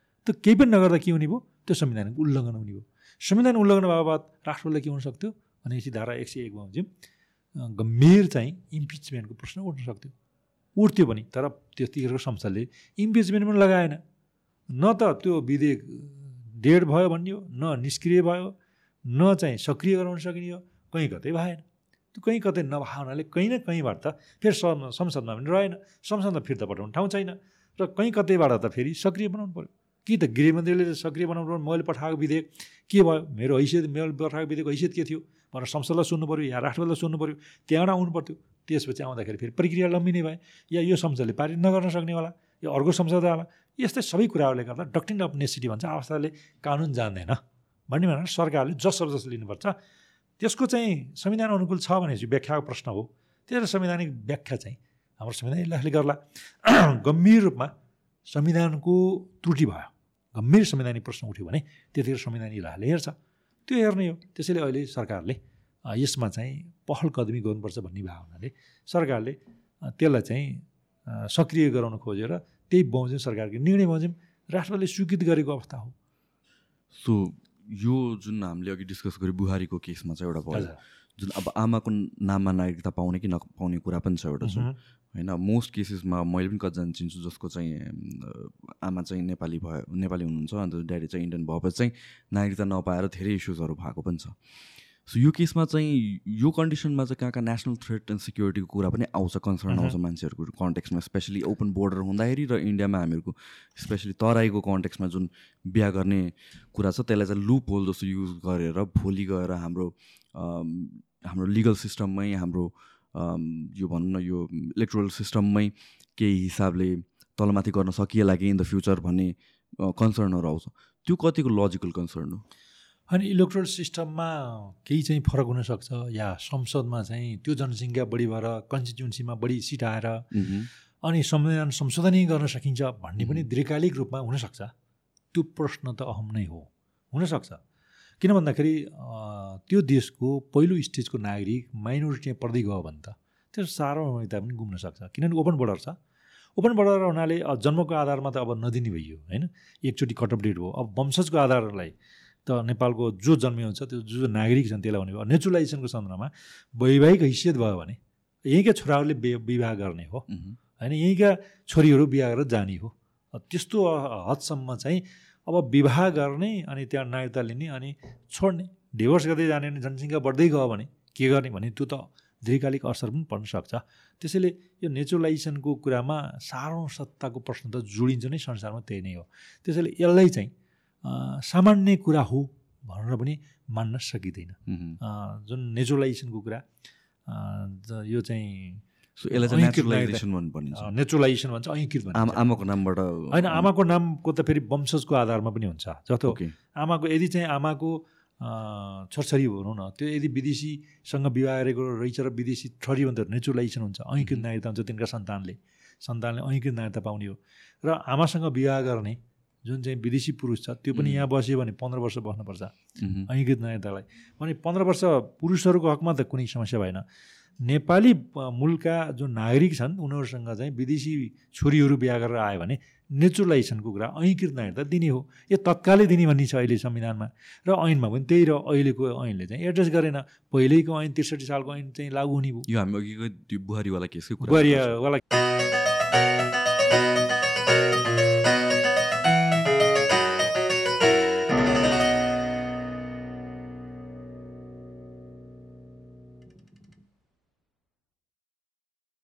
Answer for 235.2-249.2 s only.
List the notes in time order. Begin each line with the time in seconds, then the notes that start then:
235.31 B2 D#4 F#4 B4
235.59 C#5
235.72 B3
235.86 D#5
236.00 E5
236.12 B2 A#4 C#5 F#5
236.39 E5
236.53 B3
236.66 D#5
236.79 C#5
236.91 B2 D#4 F#4 B4
237.16 D#5
237.29 B3
237.43 C#5
237.56 B4
237.67 B2 F#4 A#4 C#5
237.92 D#5
238.05 A#2
238.18 C#5
238.44 B2 D#4 F#4 B4
238.70 C#5
238.84 B3
238.97 D#5
239.12 E5
239.24 E3 F#5
239.52 E5
239.66 C#3
239.80 D#5
239.96 C#5
240.10 F#2 D#4 F#4 B4
240.39 D#5
240.55 F#3
240.70 C#5
240.86 B4
241.01 F#2 E4 F#4 A#4
241.49 B1 C#2
241.58 F#2
241.66 F#3
241.75 B3
241.83 D#4
241.91 F#4
242.00 D#5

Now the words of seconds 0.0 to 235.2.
त्यो केही पनि नगर्दा के हुने भयो? त्यो संविधानको उल्लङ्घन हुने भयो। संविधान उल्लङ्घन भएको बाद राष्ट्रपतिले के हुनसक्थ्यो भनेपछि धारा एक सय एकमा हुन्छ गम्भीर चाहिँ इम्पिचमेन्टको प्रश्न उठ्न सक्थ्यो। उठ्थ्यो पनि तर त्यतिखेरको संसदले इम्पिचमेन्ट पनि लगाएन। न त त्यो विधेयक डेड भयो भन्ने हो न निष्क्रिय भयो न चाहिँ सक्रिय गराउन सकिने हो कहीँ कतै भएन। त्यो कहीँ कतै नभए हुनाले कहीँ न कहीँबाट त फेरि संसदमा पनि रहेन। संसदमा फिर्ता पठाउने ठाउँ छैन। र कहीँ कतैबाट त फेरि सक्रिय बनाउनु पऱ्यो कि त गृहमन्त्रीले सक्रिय बनाउनु पऱ्यो मैले पठाएको विधेयक। के भयो? मेरो हैसियत मैले पठाएको विधेयक हैसियत के थियो? भनेर संसदलाई सुन्नु पऱ्यो या राष्ट्रपतिलाई सुन्नु पऱ्यो त्यहाँबाट आउनु पर्थ्यो। त्यसपछि आउँदाखेरि फेरि प्रक्रिया लम्बिने भए या यो संसदले पारित नगर्न सक्नेवाला या अर्को संसद होला यस्तै सबै कुराहरूले गर्दा डक्टिन अफ नेसिटी भन्छ अवस्थाले कानुन जान्दैन। भन्ने भनेर सरकारले जस जस लिनुपर्छ त्यसको चाहिँ संविधान अनुकूल छ भनेपछि व्याख्याको प्रश्न हो। त्यसरी संवैधानिक व्याख्या चाहिँ हाम्रो संविधान इलाजले गर्ला। गम्भीर रूपमा संविधानको त्रुटि भयो। गम्भीर संवैधानिक प्रश्न उठ्यो भने त्यतिखेर संविधान इलाजले हेर्छ। त्यो हेर्ने हो। त्यसैले अहिले सरकारले यसमा चाहिँ पहल कदमी गर्नुपर्छ भन्ने भावनाले सरकारले त्यसलाई चाहिँ सक्रिय गराउन खोजेर त्यही बमोजिम सरकारको निर्णय बमोजिम राष्ट्रले स्वीकृत गरेको अवस्था हो। सो यो जुन हामीले अघि डिस्कस गऱ्यो बुहारीको केसमा चाहिँ एउटा भयो। जुन अब आमाको नाममा नागरिकता पाउने कि नपाउने कुरा पनि छ एउटा चाहिँ होइन मोस्ट केसेसमा मैले पनि कतिजना चिन्छु जसको चाहिँ आमा चाहिँ नेपाली भयो नेपाली हुनुहुन्छ अन्त ड्याडी चाहिँ इन्डियन भएपछि चाहिँ नागरिकता नपाएर धेरै इस्युजहरू भएको पनि छ। सो यो केसमा चाहिँ यो कन्डिसनमा चाहिँ कहाँ कहाँ नेसनल थ्रेट एन्ड सिक्युरिटीको कुरा पनि आउँछ कन्सर्न आउँछ मान्छेहरूको कन्टेक्समा स्पेसली ओपन बोर्डर हुँदाखेरि र इन्डियामा हामीहरूको स्पेसली तराईको कन्टेक्समा जुन बिहा गर्ने कुरा छ त्यसलाई चाहिँ लुप होल जस्तो युज गरेर भोलि गएर हाम्रो हाम्रो लिगल सिस्टममै हाम्रो यो भनौँ न यो इलेक्ट्रोल सिस्टममै केही हिसाबले तलमाथि गर्न सकिएला कि इन द फ्युचर भन्ने कन्सर्नहरू आउँछ। त्यो कतिको लजिकल कन्सर्न हो? अनि इलेक्ट्रोल सिस्टममा केही चाहिँ फरक हुनसक्छ? या संसदमा चाहिँ त्यो जनसङ्ख्या बढी भएर कन्स्टिट्युन्सीमा बढी सिट आएर अनि संविधान संशोधनै गर्न सकिन्छ भन्ने पनि दीर्घकालिक रूपमा हुनसक्छ। त्यो प्रश्न त अहम नै हो। हुनसक्छ। किन भन्दाखेरि त्यो देशको पहिलो स्टेजको नागरिक माइनोरिटीमा पढ्दै गयो भने त। त्यो सार्वभौमिकता पनि गुम्न सक्छ। किनभने ओपन बोर्डर छ। ओपन बोर्डर हुनाले जन्मको आधारमा त अब नदिने भइयो होइन? एकचोटि कट अफ डेट भयो। अब वंशजको आधारलाई त नेपालको जो जन्मियो हुन्छ त्यो जो नागरिक छन् त्यसलाई हुने भयो नेचुरलाइजेसनको सन्दर्भमा वैवाहिक हैसियत भयो भने यहीँका छोराहरूले विवाह गर्ने हो। होइन यहीँका छोरीहरू बिहा गरेर जाने हो। त्यस्तो हदसम्म चाहिँ अब विवाह गर्ने अनि त्यहाँ नागरिकता लिने अनि छोड्ने डिभोर्स गर्दै जाने भने जनसङ्ख्या बढ्दै गयो भने के गर्ने भने त्यो त दीर्घकालिक असर पनि पर्न सक्छ। त्यसैले यो नेचुरलाइजेसनको कुरामा साह्रो सत्ताको प्रश्न त जोडिन्छ नै संसारमा त्यही नै हो। त्यसैले यसलाई चाहिँ सामान्य कुरा हो भनेर पनि मान्न सकिँदैन। जुन नेचुरलाइजेसनको कुरा यो चाहिँ नेचुरलाइजेसन भन्छ ऐङ्कृत भन्छ। आमाको नामबाट होइन आमाको नामको त फेरि वंशजको आधारमा पनि हुन्छ। जस्तो आमाको यदि चाहिँ आमाको छोरछोरी भनौँ न त्यो यदि विदेशीसँग विवाह गरेको रहेछ र विदेशी छोरी भने त नेचुरलाइजेसन हुन्छ ऐङ्कृत नागरिकता हुन्छ तिनका सन्तानले। सन्तानले ऐङ्कृत नागरिकता पाउने हो। र आमासँग विवाह गर्ने जुन चाहिँ विदेशी पुरुष छ त्यो पनि यहाँ बस्यो भने पन्ध्र वर्ष बस्नुपर्छ। ऐङ्कृत नागरिकतालाई भने पन्ध्र वर्ष पुरुषहरूको हकमा त कुनै समस्या भएन। नेपाली मूलका जो नागरिक छन् उनीहरूसँग चाहिँ विदेशी छोरीहरू बिहा गरेर आयो भने नेचुरलाइजेसनको कुरा ऐकृत नागरिकता दिने हो। यो तत्कालै दिने भन्ने छ अहिले संविधानमा। र ऐनमा पनि त्यही र अहिलेको ऐनले चाहिँ एड्रेस गरेन। पहिल्यैको ऐन त्रिसठी सालको ऐन चाहिँ लागु हुने भयो। यो हामी अघिको बुहारीवाला केस बुहारीवाला